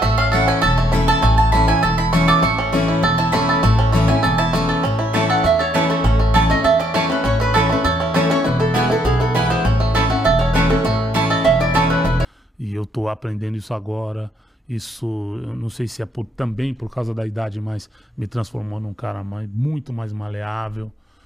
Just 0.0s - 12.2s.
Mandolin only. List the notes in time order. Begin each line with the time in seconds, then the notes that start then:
0.02 E5
0.18 F5
0.33 F#5
0.48 G#5
0.62 A5
0.78 C#5
0.93 E5
1.08 A5
1.22 G#5
1.38 A5
1.52 B5
1.68 G#5
1.83 A5
1.98 B5
2.13 C#6
2.28 D6
2.43 C#6
3.18 A5
3.33 B5
3.63 A5
4.08 G#5
4.38 A5
5.13 A3 E4 C#5 A5
5.74 A3 E4 C#5 A5
6.34 A3 E4 C#5 A5
6.94 A3 E4 C#5 A5
7.54 A3 E4 C#5 A5
8.14 A3 E4 C#5 A5
8.74 B3 E4 B4 G#5
9.35 B3 E4 B4 G#5
9.95 A3 E4 C#5 A5
10.55 A3 E4 C#5 A5
11.14 A3 E4 C#5 A5
11.74 A3 E4 C#5 A5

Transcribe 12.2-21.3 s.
E eu tô aprendendo isso agora. Isso, eu não sei se é por- também por causa da idade, mas me transformou num cara mais, muito mais maleável.